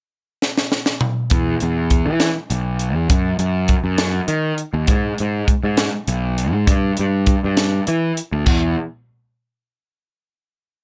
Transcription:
0.42 snare
0.58 snare
0.72 snare
0.86 snare
1.01 mid tom
1.30 picked electric bass E2, kick, closed hi-hat
1.60 picked electric bass E2, closed hi-hat
1.90 kick, closed hi-hat
2.06 picked electric bass E3
2.20 snare, closed hi-hat
2.50 picked electric bass B1, closed hi-hat
2.79 closed hi-hat
2.95 picked electric bass E2
3.09 picked electric bass F#2, kick, closed hi-hat
3.39 picked electric bass F#2, closed hi-hat
3.68 kick, closed hi-hat
3.84 picked electric bass F#2
3.98 snare, closed hi-hat
4.28 picked electric bass D#3, closed hi-hat
4.58 closed hi-hat
4.74 picked electric bass D#2
4.87 picked electric bass G#2, kick, closed hi-hat
5.18 picked electric bass G#2, closed hi-hat
5.48 kick, closed hi-hat
5.63 picked electric bass G#2
5.77 snare, closed hi-hat
6.08 picked electric bass B1, closed hi-hat
6.38 closed hi-hat
6.52 picked electric bass G#2
6.67 picked electric bass G2, kick, closed hi-hat
6.97 picked electric bass G2, closed hi-hat
7.26 kick, closed hi-hat
7.44 picked electric bass G2
7.57 snare, closed hi-hat
7.87 picked electric bass E3, closed hi-hat
8.17 closed hi-hat
8.32 picked electric bass D2
8.46 picked electric bass E2, kick, crash

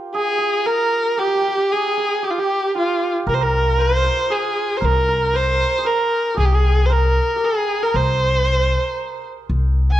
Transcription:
Already playing: santur F4 G4 A#4
0.14 santur G#4, kamancheh G#4
0.38 santur G#4
0.66 santur A#4, kamancheh A#4
1.17 santur G4, kamancheh G4
1.27 santur G4
1.35 santur G4
1.41 santur G4
1.48 santur G4
1.57 santur G4
1.72 kamancheh G#4, santur G#4
1.97 santur G#4
2.23 santur G4, kamancheh G4
2.30 kamancheh F4
2.38 santur G4, kamancheh G4
2.75 santur F4, kamancheh F4
3.27 upright bass C2, santur A#4, kamancheh A#4
3.34 kamancheh C5
3.41 santur A#4, kamancheh A#4
3.78 santur C5, kamancheh C5
3.85 santur A#4
3.91 santur C5
4.04 santur A#4
4.30 santur G#4, kamancheh G#4
4.77 santur A#4, kamancheh C5
4.82 upright bass C2, kamancheh A#4
5.08 santur A#4
5.33 santur C5, kamancheh C5
5.78 santur G#4
5.85 santur A#4, kamancheh A#4
6.34 upright bass C2, santur G4 G#4
6.39 kamancheh G#4
6.45 kamancheh G4
6.53 santur G#4, kamancheh G#4
6.86 kamancheh C5
6.90 santur A#4, kamancheh A#4
7.36 santur G4
7.44 santur G#4, kamancheh G#4
7.82 santur A#4, kamancheh A#4
7.94 upright bass C2, santur C5, kamancheh C5
9.49 upright bass C2
9.91 kamancheh G#5

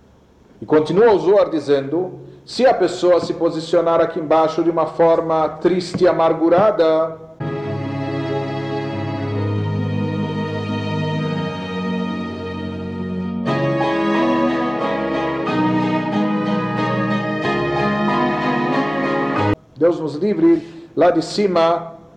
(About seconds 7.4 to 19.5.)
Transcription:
Already playing: harp C#3 C#4 E4 G#4
7.41 double bass section C#2, felt piano C#2, cello section C#3, viola section C#4, violin section G#4 E5
7.63 felt piano G#2
7.86 felt piano C#4
8.07 felt piano E4
8.28 felt piano G#4
8.49 felt piano E4
8.71 felt piano C#4
8.93 felt piano G#2
9.13 felt piano C#4
9.18 harp G#2
9.22 harp B3
9.31 double bass section G#1, felt piano G#2, harp A#4
9.36 cello section G#2, viola section B3, violin section A#4 D#5
9.58 felt piano D#3
9.78 felt piano B3
10.00 felt piano D#4
10.23 felt piano A#4
10.45 felt piano D#4
10.68 felt piano B3
10.89 felt piano D#3
11.12 felt piano B3
11.17 harp F#2
11.22 harp A#3
11.26 harp F#4
11.31 harp A#4
11.35 double bass section F#1, felt piano F#2, cello section F#2, viola section A#3
11.59 felt piano F#3
11.84 felt piano A#3
12.07 felt piano D#4
12.30 felt piano A#4
12.53 felt piano D#4
12.76 felt piano A#3
12.99 felt piano F#3
13.23 felt piano A#3
13.46 felt piano C#2, double bass section C#2, harp C#3, french horn section E3 D#5, clarinet E4, violin section E4 G#4 D#5, viola section C#5, oboe D#5
13.70 harp C#4
13.80 cello section G#3, violin section E4 G#4 D#5, felt piano G#5
13.92 harp G#3
14.15 double bass section C#2, felt piano G#3 E4 D#5 B5, cello section B3, harp E4, violin section E4 G#4 D#5
14.36 harp D#5
14.48 violin section E4 G#4 D#5
14.59 harp G#4
14.80 double bass section C#2, felt piano G#3 E4 D#5 C#6, cello section C#4, clarinet E4, violin section E4 G#4 D#5, viola section A#4, harp C#5, oboe D#5
15.02 harp G#4
15.13 violin section E4 G#4 D#5
15.24 harp D#5
15.45 double bass section B1, felt piano B1 D#6, harp B2, french horn section D#3, clarinet D#4, cello section D#4, violin section D#4 G#4 D#5, viola section G#4, oboe D#5
15.68 harp B3
15.80 violin section D#4 G#4 D#5
15.90 harp G#3
16.12 double bass section B1, cello section G#3, felt piano G#3 D#4 D#5 G#5, clarinet D#4, harp D#4, violin section D#4 G#4 D#5, viola section B4, oboe D#5
16.45 violin section D#4 G#4 D#5
16.56 harp G#4
16.77 double bass section B1, felt piano G#3 D#4 D#5, violin section D#4 G#4 D#5, viola section C#5
16.99 harp G#4
17.10 violin section D#4 G#4 D#5, viola section D#5
17.42 double bass section C#2, felt piano C#2, harp C#3, french horn section F4, violin section F4 G#4 D#5, clarinet F4, oboe D#5
17.65 harp C#4
17.76 cello section G#3, violin section F4 G#4 D#5, felt piano G#5
17.86 harp G#3
18.07 double bass section C#2, felt piano G#3 F4 D#5 B5, cello section B3, violin section F4 G#4 D#5, harp F4
18.29 harp C#5
18.41 violin section F4 G#4 D#5
18.50 harp G#4
18.71 double bass section C#2, felt piano G#3 F4 D#5 C#6, cello section C#4, clarinet F4, violin section F4 G#4 D#5, viola section C#5, oboe D#5, harp F5
18.93 harp G#4
19.03 violin section F4 G#4 D#5, viola section A#4
19.35 double bass section G#1, harp G#2, felt piano G#2 D#6, french horn section D#3 G#4, cello section D#4, clarinet D#4, violin section D#4 G#4 B4, oboe B4, viola section B4

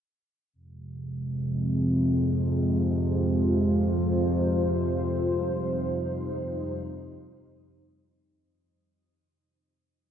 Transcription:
0.53 synth drone F2 C3, ambient pad G#3
2.07 ambient pad F4
2.31 ambient pad C5
4.42 ambient pad F2
4.77 ambient pad G3
4.92 ambient pad D#4

